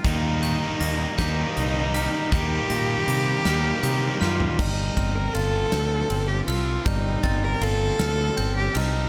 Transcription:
<<
  \new Staff \with { instrumentName = "Glockenspiel" } { \time 6/8 \key f \mixolydian \tempo 4. = 53 r8 g'''8 bes'''8 g'''4 f'''8 | g'''8 bes'''4 f'''8 g'''8 f'''8 | r8 f'''8 a'''8 g'''4 f'''8 | g'''8 a'''4 f'''8 g'''8 f'''8 | }
  \new Staff \with { instrumentName = "Cello" } { \time 6/8 \key f \mixolydian ees'4. ees'4. | g'2~ g'8 f'8 | ees'8. bes'16 a'4~ a'16 g'16 f'8 | ees'8. bes'16 a'4~ a'16 g'16 ees'8 | }
  \new Staff \with { instrumentName = "Clean electric guitar" } { \time 6/8 \key f \mixolydian ees8 ees8 bes8 g'8 ees'8 g'8 | ees8 ees8 bes8 g'8 ees'8 g'8 | g8 c'8 f'8 a'8 c'8 a'8 | g8 c'8 f'8 a'8 c'8 a'8 | }
  \new Staff \with { instrumentName = "Distorted electric guitar" } { \clef bass \time 6/8 \key f \mixolydian <ees g bes ees'>4. <ees g bes ees'>4. | <ees g bes ees'>4. <ees g bes ees'>4. | r2. | r2. | }
  \new Staff \with { instrumentName = "Fingered electric bass" } { \clef bass \time 6/8 \key f \mixolydian ees,4 ees,8 ees,8 c,4 | ees,8 bes,8 c8 ees,8 c8 fis,8 | g,,8 g,,8 g,,8 d,8 g,,8 c,8 | g,,8 g,,8 g,,8 d,8 g,,8 c,8 | }
  \new DrumStaff \with { instrumentName = "Drums" } \drummode { \time 6/8 <hh bd>8 hh8 hh8 <hh bd sn>8 hh8 hh8 | <hh bd>8 hh8 hh8 <hh sn>8 hh8 sn16 tomfh16 | <cymc bd>8 <bd cymr>8 cymr8 <cymr sn>8 cymr8 cymr8 | <bd cymr>8 <bd cymr>8 cymr8 <cymr sn>8 cymr8 cymr8 | }
>>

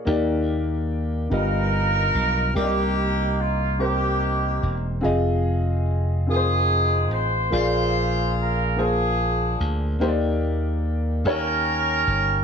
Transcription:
<<
  \new Staff \with { instrumentName = "Grand piano" } { \time 6/8 \key ees \major \tempo 4. = 48 <bes ees' g' d''>4~ <bes ees' g' d''>16 r16 <b f' g' dis''>4~ <b f' g' dis''>16 r16 | <c' g' bes' d'' ees''>4~ <c' g' bes' d'' ees''>16 r16 <c' g' bes' c''>4~ <c' g' bes' c''>16 r16 | <c' f' aes' ees''>4~ <c' f' aes' ees''>16 r16 <c' f' aes' bes' c''>4~ <c' f' aes' bes' c''>16 r16 | <bes f' aes' d''>4~ <bes f' aes' d''>16 r16 <bes f' aes' c''>4~ <bes f' aes' c''>16 r16 |
<bes ees' g' c'' d''>4~ <bes ees' g' c'' d''>16 r16 <bes ees' g' des''>4~ <bes ees' g' des''>16 r16 | }
  \new Staff \with { instrumentName = "Grand piano" } { \clef bass \time 6/8 \key ees \major ees4. g,4. | c4. r4. | r2. | bes,4. r4. |
ees4. ees4. | }
  \new Staff \with { instrumentName = "Horn section" } { \time 6/8 \key ees \major << { r4. ais'4. | g'4 f'8 g'4 r8 | r4. aes'4 c''8 | c''4 bes'8 aes'4 r8 |
r4. bes'4. | } \\ { r4. <dis' f'>4. | <bes ees'>4. <bes ees'>4. | r4. <c' ees'>4. | <f' aes'>4. <d' f'>4. |
r4. <des' g'>4. | } >> }
  \new Staff \with { instrumentName = "Slap bass" } { \clef bass \time 6/8 \key ees \major ees,4. g,,4 b,,8 | c,2~ c,8 fes,,8 | f,,2~ f,,8 a,,8 | bes,,2~ bes,,8 d,8 |
ees,4. ees,4 g,,8 | }
>>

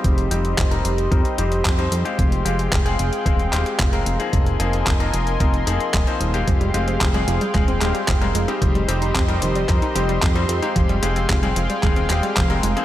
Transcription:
<<
  \new Staff \with { instrumentName = "Analog synth pad" } { \time 4/4 \key f \minor \tempo 4 = 112 << { c'''1~ | c'''1 | c'''1 | c'''1~ |
c'''1~ | c'''1 | } \\ { <g' c'' ees''>1 | <aes' f'' g''>1 | <bes' ees'' aes''>1 | <aes' f'' g''>1 |
<g' c'' ees''>1 | <aes' f'' g''>1 | } >> }
  \new Staff \with { instrumentName = "Grand piano" } { \time 4/4 \key f \minor <g c' ees' g'>8 <g c' ees' g'>8 r16 <g c' ees' bes'>8. <g c' ees' bes'>8 <g c' ees' g'>8 r16 <g c' ees' c''>8 <aes c' f' g'>16~ | <aes c' f' g'>8 <aes c' f' g'>8 r16 <aes c' f' aes'>8. <aes c' f' aes'>8 <aes c' f' g'>8 r16 <aes c' f' bes'>8 <f bes c' ees' aes'>16~ | <f bes c' ees' aes'>8 <f bes c' ees' aes'>8 r16 <f bes c' ees' bes'>8. <f bes c' ees' bes'>8 <f bes c' ees' aes'>8 r16 <f bes c' ees' c''>8 <aes c' f' g'>16~ | <aes c' f' g'>8 <aes c' f' g'>8 r16 <aes c' f' aes'>8. <aes c' f' aes'>8 <aes c' f' g'>8 r16 <aes c' f' bes'>8 <g c' ees' g'>16~ |
<g c' ees' g'>8 <g c' ees' g'>8 r16 <g c' ees' bes'>8. <g c' ees' bes'>8 <g c' ees' g'>8 r16 <g c' ees' c''>8 <aes c' f' g'>16~ | <aes c' f' g'>8 <aes c' f' g'>8 r16 <aes c' f' aes'>8. <aes c' f' aes'>8 <aes c' f' g'>8 r16 <aes c' f' bes'>8 <f bes c' ees' aes'>16 | }
  \new Staff \with { instrumentName = "Synth arpeggio sound" } { \clef bass \time 4/4 \key f \minor r1 | r1 | r1 | f16 g16 aes16 c'16 aes16 g16 f16 g16 aes16 c'16 aes16 g16 f16 g16 aes16 c'16 |
ees16 g16 c'16 ees'16 c'16 g16 ees16 g16 c'16 ees'16 c'16 g16 ees16 g16 c'16 ees'16 | f16 g16 aes16 c'16 aes16 g16 f16 g16 aes16 c'16 aes16 g16 f16 g16 aes16 c'16 | }
  \new Staff \with { instrumentName = "Analog synth bass" } { \clef bass \time 4/4 \key f \minor f,,8 f,,8 f,,8 f,,8 f,8 f,,8 f,8 f,8 | f,,8 f,,8 f,,8 f,,8 ees,,8 ees,,8 f,,8 f,,8 | f,,8 f,,8 f,,8 f,,8 f,,8 f,,8 ees,,8 ees,,8 | f,,8 f,,8 f,,8 f,,8 ees,,8 ees,,8 f,,8 f,,8 |
f,,8 f,,8 f,,8 f,,8 f,8 f,,8 f,8 f,8 | f,,8 f,,8 f,,8 f,,8 ees,,8 ees,,8 f,,8 f,,8 | }
  \new DrumStaff \with { instrumentName = "Drums" } \drummode { \time 4/4 <hh bd>16 hh16 hh16 hh16 <hc hh bd>16 hh16 hh16 hh16 <hh bd>16 hh16 hh16 hh16 <hc hh bd>16 hh16 hh16 hh16 | <hh bd>16 hh16 hh16 hh16 <hc hh bd>16 hh16 hh16 hh16 <hh bd>16 hh16 <hc hh>16 hh16 <hc hh bd>16 hh16 hh16 hh16 | <hh bd>16 hh16 hh16 hh16 <hc hh bd>16 hh16 hh16 hh16 <hh bd>16 hh16 hh16 hh16 <hc hh bd>16 hh16 hh16 hh16 | <hh bd>16 hh16 hh16 hh16 <hc hh bd>16 hh16 hh16 hh16 <hc hh bd>16 hh16 <hc hh>16 hh16 <hc hh bd>16 hh16 hh16 hh16 |
<hh bd>16 hh16 hh16 hh16 <hc hh bd>16 hh16 hh16 hh16 <hc hh bd>16 hh16 hh16 hh16 <hc hh bd>16 hh16 hh16 hh16 | <hh bd>16 hh16 hh16 hh16 <hc hh bd>16 hh16 hh16 hh16 <hc hh bd>16 hh16 <hc hh>16 hh16 <hc hh bd>16 hh16 hh16 hh16 | }
>>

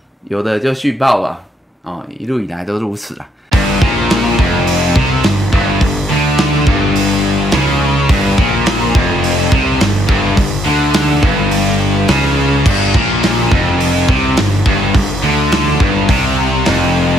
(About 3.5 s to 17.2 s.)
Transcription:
<<
  \new Staff \with { instrumentName = "Distorted electric guitar" } { \clef bass \time 4/4 \key c \mixolydian \tempo 4 = 105 g,8 bes,4 f,4 c8 g,8 g,8 | g,8 d4 g,4. cis4 | g,8 bes,4 f,4 c8 g,8 g,8 | g,8 d4 g,4. cis4 |
g,8 bes,4 f,4 c8 g,8 g,8 | g,8 d4 g,8 c4 f,4 | }
  \new Staff \with { instrumentName = "Overdriven electric guitar" } { \clef bass \time 4/4 \key c \mixolydian g,8 bes,4 f,4 c8 g,8 g,8 | g,8 d4 g,4. cis4 | g,8 bes,4 f,4 c8 g,8 g,8 | g,8 d4 g,4. cis4 |
g,8 bes,4 f,4 c8 g,8 g,8 | g,8 d4 g,8 c4 f,4 | }
  \new Staff \with { instrumentName = "Overdriven electric guitar" } { \clef bass \time 4/4 \key c \mixolydian g,8 bes,4 f,4 c8 g,8 g,8 | g,8 d4 g,4. cis4 | g,8 bes,4 f,4 c8 g,8 g,8 | g,8 d4 g,4. cis4 |
g,8 bes,4 f,4 c8 g,8 g,8 | g,8 d4 g,8 c4 f,4 | }
  \new Staff \with { instrumentName = "Picked electric bass" } { \clef bass \time 4/4 \key c \mixolydian g,,8 bes,,4 f,,4 c,8 g,,8 g,,8 | g,,8 d,4 g,,4. cis,4 | g,,8 bes,,4 f,,4 c,8 g,,8 g,,8 | g,,8 d,4 g,,4. cis,4 |
g,,8 bes,,4 f,,4 c,8 g,,8 g,,8 | g,,8 d,4 g,,8 c,4 f,,4 | }
  \new DrumStaff \with { instrumentName = "Drums" } \drummode { \time 4/4 <hho bd>8 bd8 <hho sn>8 bd8 hho8 bd8 <hho sn>8 bd8 | <hho bd>4 <hho sn>8 bd8 hho4 <hho sn>4 | <hho bd>8 bd8 <hho sn>8 bd8 hho8 bd8 <hho sn>8 bd8 | <hho bd>4 <hho sn>8 bd8 hho4 <hho sn>4 |
<cymc bd>8 bd8 <hho sn>8 bd8 hho8 bd8 <hho sn>8 bd8 | <hho bd>4 <hho sn>8 bd8 <hho bd>4 <hho sn>4 | }
>>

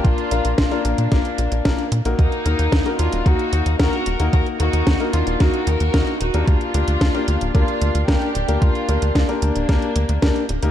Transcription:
<<
  \new Staff \with { instrumentName = "Grand piano" } { \time 4/4 \key ees \lydian \tempo 4 = 112 <bes d' f' bes'>8 <bes d' f' bes'>8. <bes d' f' bes'>8. <bes d' f' bes'>4 <bes d' f' bes'>16 r8 <bes ees' ges' bes'>16~ | <bes ees' ges' bes'>8 <bes ees' ges' bes'>8. <bes ees' ges' bes'>8. <bes ees' ges' bes'>4 <bes ees' ges' bes'>16 r8 <bes ees' ges' bes'>16~ | <bes ees' ges' bes'>8 <bes ees' ges' bes'>8. <bes ees' ges' bes'>8. <bes ees' ges' bes'>4 <bes ees' ges' bes'>16 r8 <bes d' g' bes'>16~ | <bes d' g' bes'>8 <bes d' g' bes'>8. <bes d' g' bes'>8. <bes d' g' bes'>4 <bes d' g' bes'>16 r8 <bes d' g' bes'>16~ |
<bes d' g' bes'>8 <bes d' g' bes'>8. <bes d' g' bes'>8. <bes d' g' bes'>4 <bes d' g' bes'>16 r8 <bes ees' g' bes'>16 | }
  \new Staff \with { instrumentName = "Violin section" } { \time 4/4 \key ees \lydian <d' f'>4 <d' f'>8 <bes d'>2 r8 | <bes ees'>4. <d' f'>8 <ees' ges'>4 <ges' bes'>4 | <ges' bes'>8 <ees' ges'>4 <d' f'>8 <ees' ges'>8 <ges' bes'>4 <ees' ges'>8 | <d' f'>2 <d' f'>4 <d' g'>4 |
<d' f'>4 <d' f'>8 <bes d'>2 r8 | }
  \new Staff \with { instrumentName = "Analog synth bass" } { \clef bass \time 4/4 \key ees \lydian bes,,16 r16 bes,,16 bes,,16 bes,,16 r16 bes,,16 bes,16 bes,,16 r16 bes,,16 bes,,16 bes,,16 r16 bes,16 bes,,16 | ees,16 r16 ees,16 ees,16 ees,16 r16 ees,16 ees,,16 ees,16 r16 ees,16 ees,16 ees,16 r16 ees,,16 ees,16 | ees,16 r16 ees,16 ees,16 ees,16 r16 ees,16 ees,,16 ees,16 r16 ees,16 ees,16 ees,16 r16 ees,,16 ees,16 | d,16 r16 d,16 d,16 d,16 r16 d,16 d,,16 d,16 r16 d,16 d,16 d,16 r16 d,,16 d,16 |
d,16 r16 d,16 d,16 d,16 r16 d,16 d,,16 d,16 r16 d,16 d,16 d,16 r16 d,,16 d,16 | }
  \new DrumStaff \with { instrumentName = "Drums" } \drummode { \time 4/4 <hh bd>16 hh16 hh16 hh16 <hh bd sn>16 hh16 hh16 hh16 <hh bd sn>16 hh16 hh16 hh16 <hh bd sn>16 hh16 hh16 hh16 | <hh bd>16 hh16 hh16 hh16 <hh bd sn>16 hh16 hh16 hh16 <hh bd>16 hh16 hh16 hh16 <hh bd sn>16 hh16 hh16 hh16 | <hh bd>16 hh16 hh16 hh16 <hh bd sn>16 hh16 hh16 hh16 <hh bd sn>16 hh16 hh16 hh16 <hh bd sn>16 hh16 hh16 hh16 | <hh bd>16 hh16 hh16 hh16 <hh bd sn>16 hh16 hh16 hh16 <hh bd>16 hh16 hh16 hh16 <hh bd sn>16 hh16 hh16 hh16 |
<hh bd>16 hh16 hh16 hh16 <hh bd sn>16 hh16 hh16 hh16 <hh bd sn>16 hh16 hh16 hh16 <hh bd sn>16 hh16 hh16 hh16 | }
>>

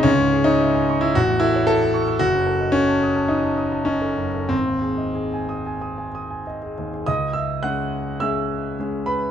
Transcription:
\new Staff \with { instrumentName = "Grand piano" } { \time 4/4 \key cis \minor \tempo 4 = 106 << { cis'8. dis'4 e'16 fis'8 e'8 a'4 | fis'4 cis'4 dis'4 cis'4 | bis2. r4 | <dis'' dis'''>8 <e'' e'''>8 <fis'' fis'''>4 <e'' e'''>4. <b' b''>8 | } \\ { cis,16 gis,16 gis'16 cis''16 e''16 gis''16 cis'''16 e'''16 a,,16 e,16 a'16 cis''16 e''16 a''16 cis'''16 e'''16 | fis,,16 fis,16 a'16 dis''16 a'16 a''16 dis'''16 a''16 dis'''16 a''16 dis'''16 a''16 dis''16 a'16 fis,16 a'16 | gis,,16 dis,16 gis'16 dis''16 gis'16 gis''16 dis'''16 gis''16 dis'''16 gis''16 dis'''16 gis''16 dis''16 gis'16 dis,16 gis'16 | cis,4 <gis cis' gis'>4 <gis cis' gis'>4 <gis cis' gis'>4 | } >> }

